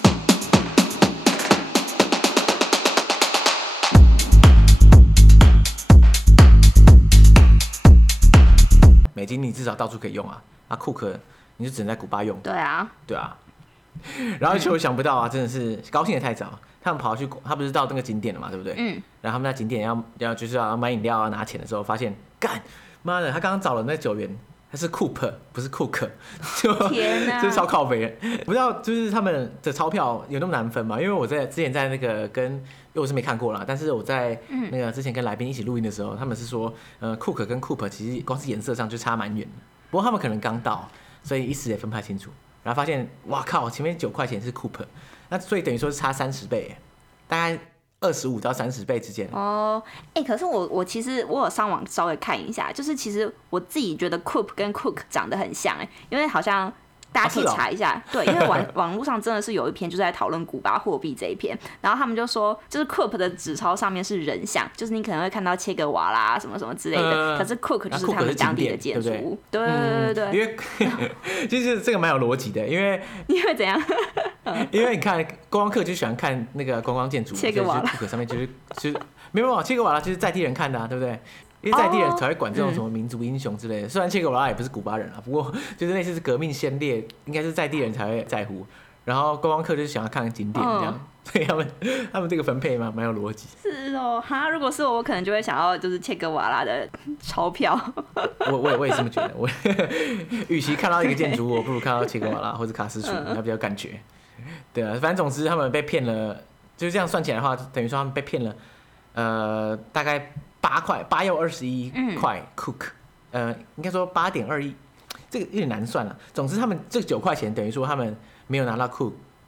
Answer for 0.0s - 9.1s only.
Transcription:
0.05 0.14 D#1 loud
0.05 kick loud
0.05 snare medium
0.05 shaker medium
0.29 snare medium
0.29 open hi-hat loud
0.29 shaker medium
0.42 0.50 D#1 medium
0.42 shaker medium
0.53 kick loud
0.53 snare loud
0.53 snare medium
0.53 shaker medium
0.66 0.83 D#1 loud
0.66 snare soft
0.78 snare medium
0.78 open hi-hat medium
0.78 shaker medium
0.90 1.21 D#1 loud
0.90 shaker medium
1.02 kick loud
1.02 snare medium
1.02 shaker medium
1.26 1.58 D#1 loud
1.26 snare medium
1.26 open hi-hat loud
1.26 shaker medium
1.33 snare medium
1.33 shaker medium
1.39 snare medium
1.39 shaker medium
1.45 snare medium
1.45 shaker medium
1.51 kick loud
1.51 snare medium
1.51 snare loud
1.51 shaker medium
1.63 1.72 D#1 medium
1.75 snare medium
1.75 open hi-hat loud
1.75 shaker medium
1.88 shaker medium
2.00 2.09 D#1 loud
2.00 kick loud
2.00 snare medium
2.00 shaker medium
2.12 snare soft
2.12 snare medium
2.24 snare medium
2.24 open hi-hat loud
2.24 shaker medium
2.37 2.45 D#1 medium
2.37 snare medium
2.37 shaker medium
2.48 kick loud
2.48 snare medium
2.48 snare loud
2.48 shaker medium
2.61 2.78 D#1 loud
2.61 snare medium
2.61 snare soft
2.73 snare loud
2.73 open hi-hat medium
2.73 shaker medium
2.85 3.16 D#1 loud
2.85 snare medium
2.85 shaker medium
2.97 kick loud
2.97 snare loud
2.97 shaker medium
3.10 snare medium
3.22 3.31 A#1 loud
3.22 snare loud
3.22 open hi-hat loud
3.22 open hi-hat medium
3.22 shaker medium
3.34 snare medium
3.34 closed hi-hat soft
3.34 shaker medium
3.46 snare loud
3.83 snare medium
3.95 4.04 G#1 loud
3.95 kick loud
3.95 shaker medium
4.19 open hi-hat loud
4.19 shaker medium
4.32 4.40 G#1 medium
4.32 shaker medium
4.44 finger snap loud
4.44 kick loud
4.44 snare loud
4.44 shaker medium
4.56 4.73 G#1 loud
4.56 snare soft
4.68 open hi-hat medium
4.68 shaker medium
4.81 5.11 G#1 loud
4.81 shaker medium
4.92 kick loud
4.92 shaker medium
5.17 5.48 G#1 loud
5.17 open hi-hat loud
5.17 shaker medium
5.29 closed hi-hat soft
5.29 shaker medium
5.41 finger snap loud
5.41 kick loud
5.41 snare loud
5.41 shaker medium
5.54 5.62 G#1 medium
5.65 open hi-hat loud
5.65 shaker medium
5.78 shaker medium
5.90 5.99 G#1 loud
5.90 kick loud
5.90 shaker medium
6.03 snare soft
6.14 open hi-hat loud
6.14 shaker medium
6.27 6.35 G#1 medium
6.27 shaker medium
6.39 finger snap loud
6.39 kick loud
6.39 snare loud
6.39 shaker medium
6.51 6.68 G#1 loud
6.63 open hi-hat medium
6.63 shaker medium
6.76 7.06 G#1 loud
6.76 shaker medium
6.87 kick loud
6.87 shaker medium
7.12 7.43 G#1 loud
7.12 open hi-hat loud
7.12 open hi-hat medium
7.12 shaker medium
7.24 closed hi-hat soft
7.24 shaker medium
7.36 finger snap loud
7.36 kick loud
7.36 snare loud
7.36 shaker medium
7.49 7.57 G#1 medium
7.61 open hi-hat loud
7.61 shaker medium
7.73 shaker medium
7.85 7.94 D#1 loud
7.85 kick loud
7.85 shaker medium
8.09 open hi-hat loud
8.09 shaker medium
8.22 8.30 D#1 medium
8.22 shaker medium
8.34 finger snap loud
8.34 kick loud
8.34 snare loud
8.34 shaker medium
8.46 8.64 D#1 loud
8.46 snare soft
8.58 open hi-hat medium
8.58 shaker medium
8.71 9.02 D#1 loud
8.71 shaker medium
8.83 kick loud
8.83 shaker medium

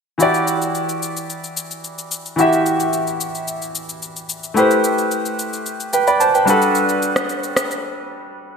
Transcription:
0.18 2.33 E3 medium
0.18 2.34 E4 medium
0.18 2.34 F#4 medium
0.18 2.35 G4 medium
0.18 shaker medium
0.22 2.36 D5 medium
0.34 shaker soft
0.48 shaker medium
0.62 shaker medium
0.75 shaker medium
0.89 shaker soft
1.02 shaker medium
1.17 shaker medium
1.30 shaker medium
1.44 shaker soft
1.57 shaker medium
1.71 shaker medium
1.84 shaker medium
1.98 shaker medium
2.11 shaker medium
2.26 shaker medium
2.36 4.51 E3 medium
2.36 4.52 E4 medium
2.36 4.53 F#4 medium
2.36 4.53 G4 medium
2.36 shaker medium
2.41 4.54 E5 medium
2.53 shaker soft
2.66 shaker medium
2.80 shaker medium
2.93 shaker medium
3.07 shaker soft
3.21 shaker medium
3.35 shaker medium
3.48 shaker medium
3.62 shaker soft
3.75 shaker loud
3.89 shaker medium
4.02 shaker medium
4.16 shaker medium
4.29 shaker medium
4.43 shaker medium
4.54 6.42 A3 medium
4.54 6.43 E4 medium
4.54 6.44 G4 medium
4.54 5.91 B4 medium
4.54 shaker medium
4.59 5.91 C5 medium
4.71 shaker soft
4.84 shaker medium
4.98 shaker soft
5.11 shaker medium
5.26 shaker soft
5.39 shaker medium
5.53 shaker medium
5.66 shaker medium
5.80 shaker soft
5.93 6.07 B4 medium
5.93 6.06 G5 medium
5.93 shaker medium
6.07 6.20 D5 medium
6.07 6.20 B5 medium
6.07 shaker medium
6.20 6.34 C5 medium
6.20 6.34 A5 medium
6.20 shaker medium
6.34 6.48 B4 medium
6.34 6.60 G5 medium
6.34 shaker medium
6.45 8.56 G3 medium
6.45 8.56 D4 medium
6.45 8.56 F#4 medium
6.45 8.56 A4 medium
6.45 shaker medium
6.50 8.56 B4 medium
6.62 shaker medium
6.75 shaker medium
6.89 shaker soft
7.02 shaker medium
7.16 cross-stick medium
7.16 shaker medium
7.29 shaker medium
7.43 shaker soft
7.57 cross-stick medium
7.57 shaker medium
7.71 shaker medium

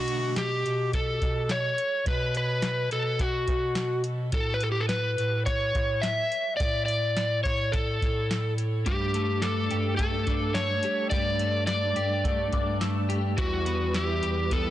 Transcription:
0.00 0.61 B2 medium
0.00 0.32 F#3 loud
0.00 0.32 A3 medium
0.00 0.32 D4 medium
0.00 0.36 D4 medium
0.00 0.32 F#4 medium
0.00 0.36 F#4 medium
0.00 0.37 F#4 medium
0.08 closed hi-hat medium
0.36 0.94 G4 medium
0.36 snare loud
0.36 closed hi-hat medium
0.66 1.19 B2 medium
0.66 closed hi-hat soft
0.93 1.52 A4 medium
0.93 kick medium
0.93 closed hi-hat medium
1.21 1.75 B2 medium
1.21 kick medium
1.21 closed hi-hat soft
1.49 2.07 C#5 medium
1.49 snare medium
1.49 closed hi-hat medium
1.78 closed hi-hat soft
2.06 2.87 B2 loud
2.06 2.36 B4 medium
2.06 kick loud
2.06 closed hi-hat medium
2.35 2.89 B4 medium
2.35 closed hi-hat medium
2.62 snare loud
2.62 closed hi-hat medium
2.91 3.45 B2 medium
2.91 3.21 A4 medium
2.91 closed hi-hat soft
3.19 4.01 F#4 medium
3.19 kick medium
3.19 closed hi-hat medium
3.48 4.29 B2 medium
3.48 kick medium
3.48 closed hi-hat soft
3.75 snare loud
3.75 closed hi-hat soft
4.04 closed hi-hat soft
4.32 5.13 A2 medium
4.32 4.52 A4 medium
4.32 kick loud
4.32 closed hi-hat medium
4.54 4.63 B4 medium
4.61 4.71 A4 medium
4.61 closed hi-hat medium
4.72 4.81 G4 medium
4.81 4.88 A4 medium
4.89 5.46 B4 medium
4.89 snare loud
4.89 closed hi-hat medium
5.18 5.72 A2 medium
5.18 closed hi-hat soft
5.46 6.04 C#5 medium
5.46 kick medium
5.46 closed hi-hat medium
5.75 6.28 A2 medium
5.75 kick medium
5.75 closed hi-hat soft
6.02 6.55 E5 medium
6.02 snare loud
6.02 closed hi-hat medium
6.32 closed hi-hat soft
6.57 7.41 A2 medium
6.57 6.84 D5 medium
6.57 kick medium
6.57 closed hi-hat medium
6.86 7.43 D5 medium
6.86 closed hi-hat medium
7.17 snare loud
7.17 closed hi-hat medium
7.43 7.98 A2 medium
7.43 7.73 C#5 medium
7.43 kick medium
7.43 closed hi-hat soft
7.72 8.53 A4 medium
7.72 kick medium
7.72 closed hi-hat medium
8.02 8.82 A2 medium
8.02 kick medium
8.02 closed hi-hat soft
8.31 snare medium
8.31 closed hi-hat soft
8.58 closed hi-hat soft
8.85 9.67 G2 loud
8.85 13.35 G3 medium
8.85 11.13 G3 medium
8.85 13.35 A3 soft
8.85 13.34 D4 medium
8.85 9.45 G4 medium
8.85 kick medium
8.85 closed hi-hat medium
9.14 9.98 A3 medium
9.14 closed hi-hat medium
9.42 10.26 D4 medium
9.42 9.96 A4 medium
9.42 snare medium
9.42 closed hi-hat medium
9.70 10.24 G2 medium
9.70 10.84 G4 medium
9.70 closed hi-hat soft
9.97 10.55 A3 medium
9.97 10.56 A4 medium
9.97 kick medium
9.97 closed hi-hat medium
10.27 10.81 G2 medium
10.27 11.67 D4 soft
10.27 kick medium
10.27 closed hi-hat soft
10.54 11.40 A3 soft
10.54 11.10 C#5 medium
10.54 snare loud
10.54 closed hi-hat medium
10.83 11.96 G4 medium
10.83 closed hi-hat soft
11.10 11.92 G2 loud
11.10 13.36 G3 medium
11.10 11.66 D5 loud
11.10 kick loud
11.10 closed hi-hat medium
11.39 12.23 A3 medium
11.39 closed hi-hat soft
11.67 12.52 D4 medium
11.67 12.77 D5 medium
11.67 snare loud
11.67 closed hi-hat medium
11.96 12.50 G2 medium
11.96 13.09 G4 medium
11.96 closed hi-hat soft
12.24 12.80 A3 medium
12.24 kick medium
12.24 closed hi-hat medium
12.53 13.34 G2 medium
12.53 13.44 D4 medium
12.53 kick medium
12.53 closed hi-hat soft
12.81 13.44 A3 medium
12.81 snare loud
12.81 closed hi-hat medium
13.09 14.23 G4 medium
13.09 closed hi-hat soft
13.37 14.19 E2 loud
13.37 14.70 E3 medium
13.37 14.70 G3 medium
13.37 14.70 E4 soft
13.37 13.96 F#4 medium
13.37 14.70 B4 medium
13.37 kick loud
13.37 closed hi-hat medium
13.66 14.51 B3 medium
13.66 closed hi-hat medium
13.94 14.70 E4 medium
13.94 14.54 G4 medium
13.94 snare loud
13.94 closed hi-hat medium
14.22 14.70 E2 medium
14.22 14.70 G4 medium
14.22 closed hi-hat soft
14.51 14.70 B3 medium
14.51 14.70 A4 medium
14.51 kick medium
14.51 closed hi-hat medium

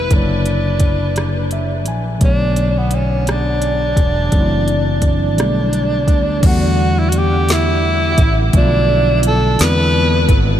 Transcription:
0.00 0.13 G3 medium
0.00 0.13 A3 medium
0.00 0.13 B3 medium
0.00 0.13 E4 medium
0.00 0.15 B4 loud
0.09 1.89 F#1 medium
0.09 2.17 D3 medium
0.09 2.18 F#3 soft
0.09 kick medium
0.09 closed hi-hat medium
0.13 2.19 A#3 soft
0.13 1.88 D4 medium
0.13 2.21 E4 medium
0.13 2.20 C#5 soft
0.46 closed hi-hat soft
0.80 kick medium
0.80 closed hi-hat medium
1.16 cross-stick loud
1.16 closed hi-hat medium
1.51 1.85 E5 medium
1.51 closed hi-hat soft
1.86 2.19 A#1 medium
1.86 2.20 G#5 medium
1.86 closed hi-hat medium
2.19 3.94 B1 medium
2.19 4.27 D3 medium
2.19 4.28 F#3 soft
2.19 kick loud
2.19 closed hi-hat medium
2.23 4.29 A3 medium
2.23 4.30 B3 soft
2.23 2.79 D4 medium
2.27 4.31 C#5 medium
2.56 closed hi-hat soft
2.78 2.96 B3 medium
2.91 3.33 C#4 medium
2.91 closed hi-hat medium
3.27 cross-stick loud
3.27 closed hi-hat medium
3.31 5.05 D4 medium
3.62 closed hi-hat soft
3.97 4.29 E1 medium
3.97 kick medium
3.97 closed hi-hat medium
4.31 5.39 F#1 medium
4.31 5.37 E3 medium
4.31 5.38 F#3 medium
4.31 5.38 A3 medium
4.31 5.39 C4 medium
4.31 kick loud
4.31 closed hi-hat medium
4.36 4.41 D#4 medium
4.42 5.43 E4 medium
4.68 closed hi-hat soft
5.02 kick medium
5.02 closed hi-hat medium
5.06 6.47 D4 medium
5.37 6.08 B1 medium
5.37 6.39 D3 medium
5.37 6.41 G3 medium
5.37 6.44 A3 medium
5.37 6.44 B3 medium
5.37 cross-stick loud
5.37 closed hi-hat medium
5.41 6.45 D4 medium
5.73 closed hi-hat soft
6.08 6.40 D2 medium
6.08 kick medium
6.08 closed hi-hat medium
6.40 8.15 E2 medium
6.40 8.48 D3 medium
6.40 8.49 G3 medium
6.40 kick loud
6.40 closed hi-hat medium
6.40 crash medium
6.45 8.50 A3 medium
6.45 8.51 B3 medium
6.45 7.00 F#4 medium
6.49 8.52 F#5 medium
6.99 7.11 E4 medium
7.09 7.19 F#4 medium
7.09 closed hi-hat medium
7.17 7.54 G4 loud
7.49 8.40 E4 loud
7.49 snare loud
7.49 closed hi-hat medium
8.18 8.50 A1 medium
8.18 kick medium
8.18 closed hi-hat medium
8.53 9.55 B1 loud
8.53 9.57 D3 medium
8.53 9.59 F3 medium
8.53 9.60 A3 medium
8.53 9.59 B3 medium
8.53 9.21 D4 loud
8.53 kick loud
8.53 closed hi-hat medium
8.58 9.61 F4 medium
9.23 closed hi-hat medium
9.27 9.64 A4 loud
9.58 10.26 E2 loud
9.58 10.59 D3 medium
9.58 10.59 G#3 medium
9.58 10.59 B3 medium
9.58 10.59 C4 medium
9.58 10.39 B4 loud
9.58 snare loud
9.58 closed hi-hat medium
9.63 10.59 E4 medium
10.29 10.59 G#1 medium
10.29 kick medium
10.29 closed hi-hat medium

